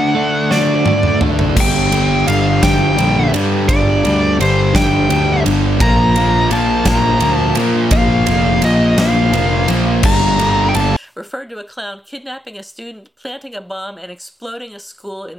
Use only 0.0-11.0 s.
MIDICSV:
0, 0, Header, 1, 6, 480
1, 0, Start_track
1, 0, Key_signature, -2, "minor"
1, 0, Tempo, 706714
1, 1064, Time_signature, 6, 3, 24, 8
1, 7447, End_track
2, 0, Start_track
2, 0, Title_t, "Lead electric guitar"
2, 0, Program_c, 0, 29
2, 0, Note_on_c, 0, 78, 88
2, 349, Note_on_c, 0, 74, 110
2, 559, Note_off_c, 0, 78, 0
2, 799, Note_off_c, 0, 74, 0
2, 1090, Note_on_c, 0, 79, 103
2, 1543, Note_off_c, 0, 79, 0
2, 1546, Note_on_c, 0, 77, 96
2, 1768, Note_off_c, 0, 77, 0
2, 1790, Note_on_c, 0, 79, 90
2, 2239, Note_off_c, 0, 79, 0
2, 2504, Note_on_c, 0, 74, 91
2, 2956, Note_off_c, 0, 74, 0
2, 2998, Note_on_c, 0, 72, 84
2, 3214, Note_off_c, 0, 72, 0
2, 3229, Note_on_c, 0, 79, 101
2, 3678, Note_off_c, 0, 79, 0
2, 3949, Note_on_c, 0, 82, 117
2, 4399, Note_off_c, 0, 82, 0
2, 4434, Note_on_c, 0, 81, 97
2, 4669, Note_off_c, 0, 81, 0
2, 4672, Note_on_c, 0, 82, 89
2, 4984, Note_off_c, 0, 82, 0
2, 4984, Note_on_c, 0, 81, 89
2, 5120, Note_off_c, 0, 81, 0
2, 5383, Note_on_c, 0, 77, 116
2, 5836, Note_off_c, 0, 77, 0
2, 5873, Note_on_c, 0, 75, 97
2, 6092, Note_off_c, 0, 75, 0
2, 6118, Note_on_c, 0, 77, 94
2, 6564, Note_off_c, 0, 77, 0
2, 6830, Note_on_c, 0, 82, 103
2, 7258, Note_on_c, 0, 79, 71
2, 7274, Note_off_c, 0, 82, 0
2, 7304, Note_on_c, 0, 81, 100
2, 7305, Note_off_c, 0, 79, 0
2, 7447, Note_off_c, 0, 81, 0
2, 7447, End_track
3, 0, Start_track
3, 0, Title_t, "Clean electric guitar"
3, 0, Program_c, 1, 27
3, 344, Note_on_c, 1, 66, 81
3, 1064, Note_off_c, 1, 66, 0
3, 7447, End_track
4, 0, Start_track
4, 0, Title_t, "Distorted electric guitar"
4, 0, Program_c, 2, 30
4, 0, Note_on_c, 2, 50, 81
4, 0, Note_on_c, 2, 57, 93
4, 0, Note_on_c, 2, 62, 90
4, 95, Note_off_c, 2, 50, 0
4, 100, Note_off_c, 2, 57, 0
4, 103, Note_off_c, 2, 62, 0
4, 103, Note_on_c, 2, 50, 75
4, 109, Note_on_c, 2, 57, 78
4, 111, Note_on_c, 2, 62, 88
4, 340, Note_off_c, 2, 50, 0
4, 341, Note_off_c, 2, 57, 0
4, 347, Note_off_c, 2, 62, 0
4, 348, Note_on_c, 2, 50, 74
4, 349, Note_on_c, 2, 57, 82
4, 356, Note_on_c, 2, 62, 89
4, 577, Note_off_c, 2, 50, 0
4, 584, Note_off_c, 2, 57, 0
4, 585, Note_on_c, 2, 50, 90
4, 586, Note_off_c, 2, 62, 0
4, 592, Note_on_c, 2, 57, 83
4, 594, Note_on_c, 2, 62, 89
4, 813, Note_off_c, 2, 50, 0
4, 821, Note_off_c, 2, 57, 0
4, 822, Note_on_c, 2, 50, 82
4, 829, Note_off_c, 2, 62, 0
4, 829, Note_on_c, 2, 57, 81
4, 837, Note_on_c, 2, 62, 90
4, 1049, Note_off_c, 2, 50, 0
4, 1052, Note_off_c, 2, 57, 0
4, 1056, Note_off_c, 2, 62, 0
4, 1064, Note_on_c, 2, 43, 89
4, 1067, Note_on_c, 2, 50, 97
4, 1069, Note_on_c, 2, 55, 99
4, 1298, Note_off_c, 2, 43, 0
4, 1299, Note_off_c, 2, 50, 0
4, 1301, Note_on_c, 2, 43, 82
4, 1307, Note_on_c, 2, 50, 88
4, 1310, Note_off_c, 2, 55, 0
4, 1313, Note_on_c, 2, 55, 86
4, 1538, Note_off_c, 2, 43, 0
4, 1538, Note_off_c, 2, 50, 0
4, 1540, Note_on_c, 2, 43, 72
4, 1545, Note_off_c, 2, 55, 0
4, 1546, Note_on_c, 2, 50, 83
4, 1548, Note_on_c, 2, 55, 82
4, 1767, Note_off_c, 2, 43, 0
4, 1775, Note_on_c, 2, 43, 82
4, 1776, Note_off_c, 2, 50, 0
4, 1781, Note_off_c, 2, 55, 0
4, 1784, Note_on_c, 2, 50, 87
4, 1789, Note_on_c, 2, 55, 96
4, 2009, Note_off_c, 2, 43, 0
4, 2014, Note_off_c, 2, 50, 0
4, 2017, Note_on_c, 2, 43, 79
4, 2018, Note_off_c, 2, 55, 0
4, 2023, Note_on_c, 2, 50, 87
4, 2026, Note_on_c, 2, 55, 89
4, 2249, Note_off_c, 2, 43, 0
4, 2252, Note_off_c, 2, 50, 0
4, 2257, Note_on_c, 2, 43, 78
4, 2258, Note_off_c, 2, 55, 0
4, 2260, Note_on_c, 2, 50, 81
4, 2266, Note_on_c, 2, 55, 88
4, 2493, Note_off_c, 2, 43, 0
4, 2500, Note_off_c, 2, 50, 0
4, 2501, Note_on_c, 2, 43, 99
4, 2505, Note_off_c, 2, 55, 0
4, 2508, Note_on_c, 2, 50, 99
4, 2514, Note_on_c, 2, 55, 101
4, 2737, Note_off_c, 2, 43, 0
4, 2743, Note_off_c, 2, 50, 0
4, 2746, Note_on_c, 2, 43, 92
4, 2747, Note_off_c, 2, 55, 0
4, 2751, Note_on_c, 2, 50, 90
4, 2755, Note_on_c, 2, 55, 93
4, 2976, Note_off_c, 2, 43, 0
4, 2980, Note_off_c, 2, 50, 0
4, 2984, Note_on_c, 2, 43, 78
4, 2985, Note_off_c, 2, 55, 0
4, 2988, Note_on_c, 2, 50, 82
4, 2993, Note_on_c, 2, 55, 90
4, 3213, Note_off_c, 2, 43, 0
4, 3218, Note_off_c, 2, 50, 0
4, 3222, Note_on_c, 2, 43, 81
4, 3225, Note_off_c, 2, 55, 0
4, 3226, Note_on_c, 2, 50, 86
4, 3233, Note_on_c, 2, 55, 87
4, 3458, Note_off_c, 2, 43, 0
4, 3461, Note_off_c, 2, 50, 0
4, 3466, Note_off_c, 2, 55, 0
4, 3466, Note_on_c, 2, 43, 92
4, 3469, Note_on_c, 2, 50, 88
4, 3474, Note_on_c, 2, 55, 96
4, 3693, Note_off_c, 2, 43, 0
4, 3701, Note_off_c, 2, 50, 0
4, 3701, Note_off_c, 2, 55, 0
4, 3701, Note_on_c, 2, 43, 79
4, 3709, Note_on_c, 2, 50, 82
4, 3709, Note_on_c, 2, 55, 93
4, 3928, Note_off_c, 2, 43, 0
4, 3931, Note_off_c, 2, 50, 0
4, 3932, Note_off_c, 2, 55, 0
4, 3946, Note_on_c, 2, 46, 91
4, 3953, Note_on_c, 2, 53, 106
4, 3956, Note_on_c, 2, 58, 107
4, 4185, Note_off_c, 2, 46, 0
4, 4188, Note_on_c, 2, 46, 81
4, 4193, Note_off_c, 2, 53, 0
4, 4193, Note_off_c, 2, 58, 0
4, 4195, Note_on_c, 2, 58, 92
4, 4196, Note_on_c, 2, 53, 89
4, 4423, Note_off_c, 2, 46, 0
4, 4425, Note_on_c, 2, 46, 77
4, 4428, Note_off_c, 2, 53, 0
4, 4431, Note_on_c, 2, 53, 93
4, 4432, Note_off_c, 2, 58, 0
4, 4435, Note_on_c, 2, 58, 86
4, 4653, Note_off_c, 2, 46, 0
4, 4657, Note_off_c, 2, 53, 0
4, 4661, Note_on_c, 2, 46, 84
4, 4666, Note_on_c, 2, 53, 90
4, 4667, Note_off_c, 2, 58, 0
4, 4670, Note_on_c, 2, 58, 90
4, 4894, Note_off_c, 2, 46, 0
4, 4901, Note_off_c, 2, 53, 0
4, 4902, Note_on_c, 2, 46, 76
4, 4909, Note_on_c, 2, 53, 91
4, 4913, Note_off_c, 2, 58, 0
4, 4916, Note_on_c, 2, 58, 90
4, 5130, Note_off_c, 2, 46, 0
4, 5135, Note_off_c, 2, 53, 0
4, 5138, Note_on_c, 2, 46, 75
4, 5143, Note_on_c, 2, 53, 77
4, 5145, Note_off_c, 2, 58, 0
4, 5148, Note_on_c, 2, 58, 81
4, 5373, Note_off_c, 2, 46, 0
4, 5378, Note_off_c, 2, 53, 0
4, 5381, Note_on_c, 2, 46, 97
4, 5386, Note_on_c, 2, 53, 97
4, 5389, Note_off_c, 2, 58, 0
4, 5392, Note_on_c, 2, 58, 96
4, 5611, Note_off_c, 2, 46, 0
4, 5618, Note_off_c, 2, 53, 0
4, 5619, Note_on_c, 2, 46, 88
4, 5625, Note_off_c, 2, 58, 0
4, 5626, Note_on_c, 2, 53, 94
4, 5627, Note_on_c, 2, 58, 95
4, 5852, Note_off_c, 2, 46, 0
4, 5859, Note_off_c, 2, 53, 0
4, 5860, Note_on_c, 2, 46, 78
4, 5867, Note_off_c, 2, 58, 0
4, 5867, Note_on_c, 2, 53, 85
4, 5869, Note_on_c, 2, 58, 90
4, 6088, Note_off_c, 2, 46, 0
4, 6095, Note_off_c, 2, 53, 0
4, 6096, Note_on_c, 2, 46, 82
4, 6102, Note_off_c, 2, 58, 0
4, 6103, Note_on_c, 2, 53, 90
4, 6104, Note_on_c, 2, 58, 83
4, 6327, Note_off_c, 2, 46, 0
4, 6330, Note_off_c, 2, 53, 0
4, 6335, Note_on_c, 2, 46, 78
4, 6338, Note_on_c, 2, 53, 94
4, 6340, Note_off_c, 2, 58, 0
4, 6343, Note_on_c, 2, 58, 97
4, 6569, Note_off_c, 2, 46, 0
4, 6571, Note_off_c, 2, 53, 0
4, 6577, Note_on_c, 2, 46, 77
4, 6579, Note_on_c, 2, 53, 88
4, 6581, Note_off_c, 2, 58, 0
4, 6583, Note_on_c, 2, 58, 86
4, 6806, Note_off_c, 2, 46, 0
4, 6808, Note_off_c, 2, 53, 0
4, 6810, Note_on_c, 2, 43, 93
4, 6812, Note_on_c, 2, 50, 91
4, 6819, Note_on_c, 2, 55, 93
4, 7051, Note_off_c, 2, 43, 0
4, 7051, Note_off_c, 2, 50, 0
4, 7053, Note_on_c, 2, 43, 85
4, 7058, Note_off_c, 2, 55, 0
4, 7059, Note_on_c, 2, 50, 87
4, 7061, Note_on_c, 2, 55, 90
4, 7291, Note_off_c, 2, 43, 0
4, 7291, Note_off_c, 2, 50, 0
4, 7294, Note_on_c, 2, 43, 77
4, 7299, Note_on_c, 2, 50, 85
4, 7302, Note_off_c, 2, 55, 0
4, 7305, Note_on_c, 2, 55, 92
4, 7447, Note_off_c, 2, 43, 0
4, 7447, Note_off_c, 2, 50, 0
4, 7447, Note_off_c, 2, 55, 0
4, 7447, Note_off_c, 2, 58, 0
4, 7447, End_track
5, 0, Start_track
5, 0, Title_t, "Picked electric bass"
5, 0, Program_c, 3, 34
5, 1063, Note_on_c, 3, 31, 94
5, 1516, Note_off_c, 3, 31, 0
5, 1547, Note_on_c, 3, 31, 90
5, 1768, Note_off_c, 3, 31, 0
5, 1786, Note_on_c, 3, 31, 94
5, 2008, Note_off_c, 3, 31, 0
5, 2033, Note_on_c, 3, 34, 89
5, 2251, Note_off_c, 3, 34, 0
5, 2274, Note_on_c, 3, 43, 93
5, 2492, Note_off_c, 3, 43, 0
5, 2505, Note_on_c, 3, 31, 98
5, 2727, Note_off_c, 3, 31, 0
5, 2755, Note_on_c, 3, 38, 87
5, 2972, Note_off_c, 3, 38, 0
5, 2989, Note_on_c, 3, 31, 92
5, 3209, Note_off_c, 3, 31, 0
5, 3226, Note_on_c, 3, 31, 88
5, 3447, Note_off_c, 3, 31, 0
5, 3471, Note_on_c, 3, 38, 91
5, 3690, Note_off_c, 3, 38, 0
5, 3710, Note_on_c, 3, 31, 94
5, 3945, Note_off_c, 3, 31, 0
5, 3945, Note_on_c, 3, 34, 96
5, 4396, Note_off_c, 3, 34, 0
5, 4423, Note_on_c, 3, 34, 88
5, 4646, Note_off_c, 3, 34, 0
5, 4657, Note_on_c, 3, 34, 90
5, 4883, Note_off_c, 3, 34, 0
5, 4898, Note_on_c, 3, 38, 89
5, 5123, Note_off_c, 3, 38, 0
5, 5137, Note_on_c, 3, 46, 87
5, 5362, Note_off_c, 3, 46, 0
5, 5376, Note_on_c, 3, 34, 97
5, 5602, Note_off_c, 3, 34, 0
5, 5620, Note_on_c, 3, 29, 93
5, 5844, Note_off_c, 3, 29, 0
5, 5858, Note_on_c, 3, 34, 90
5, 6083, Note_off_c, 3, 34, 0
5, 6096, Note_on_c, 3, 34, 88
5, 6323, Note_off_c, 3, 34, 0
5, 6332, Note_on_c, 3, 29, 86
5, 6561, Note_off_c, 3, 29, 0
5, 6577, Note_on_c, 3, 34, 87
5, 6803, Note_off_c, 3, 34, 0
5, 6818, Note_on_c, 3, 31, 95
5, 7275, Note_off_c, 3, 31, 0
5, 7303, Note_on_c, 3, 31, 88
5, 7447, Note_off_c, 3, 31, 0
5, 7447, End_track
6, 0, Start_track
6, 0, Title_t, "Drums"
6, 346, Note_on_c, 9, 38, 57
6, 414, Note_off_c, 9, 38, 0
6, 581, Note_on_c, 9, 48, 76
6, 649, Note_off_c, 9, 48, 0
6, 701, Note_on_c, 9, 47, 74
6, 769, Note_off_c, 9, 47, 0
6, 821, Note_on_c, 9, 45, 94
6, 889, Note_off_c, 9, 45, 0
6, 943, Note_on_c, 9, 43, 82
6, 1011, Note_off_c, 9, 43, 0
6, 1064, Note_on_c, 9, 36, 108
6, 1064, Note_on_c, 9, 49, 125
6, 1132, Note_off_c, 9, 36, 0
6, 1132, Note_off_c, 9, 49, 0
6, 1305, Note_on_c, 9, 51, 74
6, 1373, Note_off_c, 9, 51, 0
6, 1547, Note_on_c, 9, 51, 79
6, 1615, Note_off_c, 9, 51, 0
6, 1785, Note_on_c, 9, 36, 75
6, 1785, Note_on_c, 9, 38, 115
6, 1785, Note_on_c, 9, 51, 103
6, 1853, Note_off_c, 9, 36, 0
6, 1853, Note_off_c, 9, 38, 0
6, 1853, Note_off_c, 9, 51, 0
6, 2027, Note_on_c, 9, 51, 74
6, 2095, Note_off_c, 9, 51, 0
6, 2268, Note_on_c, 9, 51, 76
6, 2336, Note_off_c, 9, 51, 0
6, 2505, Note_on_c, 9, 36, 115
6, 2506, Note_on_c, 9, 51, 103
6, 2573, Note_off_c, 9, 36, 0
6, 2574, Note_off_c, 9, 51, 0
6, 2749, Note_on_c, 9, 51, 70
6, 2817, Note_off_c, 9, 51, 0
6, 2992, Note_on_c, 9, 51, 72
6, 3060, Note_off_c, 9, 51, 0
6, 3225, Note_on_c, 9, 36, 80
6, 3231, Note_on_c, 9, 38, 107
6, 3231, Note_on_c, 9, 51, 89
6, 3293, Note_off_c, 9, 36, 0
6, 3299, Note_off_c, 9, 38, 0
6, 3299, Note_off_c, 9, 51, 0
6, 3466, Note_on_c, 9, 51, 73
6, 3534, Note_off_c, 9, 51, 0
6, 3708, Note_on_c, 9, 51, 72
6, 3776, Note_off_c, 9, 51, 0
6, 3942, Note_on_c, 9, 36, 119
6, 3944, Note_on_c, 9, 51, 94
6, 4010, Note_off_c, 9, 36, 0
6, 4012, Note_off_c, 9, 51, 0
6, 4181, Note_on_c, 9, 51, 72
6, 4249, Note_off_c, 9, 51, 0
6, 4420, Note_on_c, 9, 51, 73
6, 4488, Note_off_c, 9, 51, 0
6, 4656, Note_on_c, 9, 38, 107
6, 4656, Note_on_c, 9, 51, 97
6, 4657, Note_on_c, 9, 36, 78
6, 4724, Note_off_c, 9, 38, 0
6, 4724, Note_off_c, 9, 51, 0
6, 4725, Note_off_c, 9, 36, 0
6, 4893, Note_on_c, 9, 51, 78
6, 4960, Note_off_c, 9, 51, 0
6, 5129, Note_on_c, 9, 51, 77
6, 5197, Note_off_c, 9, 51, 0
6, 5371, Note_on_c, 9, 51, 106
6, 5375, Note_on_c, 9, 36, 110
6, 5439, Note_off_c, 9, 51, 0
6, 5443, Note_off_c, 9, 36, 0
6, 5614, Note_on_c, 9, 51, 73
6, 5682, Note_off_c, 9, 51, 0
6, 5853, Note_on_c, 9, 51, 78
6, 5921, Note_off_c, 9, 51, 0
6, 6098, Note_on_c, 9, 51, 96
6, 6099, Note_on_c, 9, 38, 110
6, 6166, Note_off_c, 9, 51, 0
6, 6167, Note_off_c, 9, 38, 0
6, 6340, Note_on_c, 9, 51, 73
6, 6408, Note_off_c, 9, 51, 0
6, 6576, Note_on_c, 9, 51, 73
6, 6644, Note_off_c, 9, 51, 0
6, 6812, Note_on_c, 9, 49, 102
6, 6817, Note_on_c, 9, 36, 118
6, 6880, Note_off_c, 9, 49, 0
6, 6885, Note_off_c, 9, 36, 0
6, 7059, Note_on_c, 9, 51, 69
6, 7127, Note_off_c, 9, 51, 0
6, 7298, Note_on_c, 9, 51, 72
6, 7366, Note_off_c, 9, 51, 0
6, 7447, End_track
0, 0, End_of_file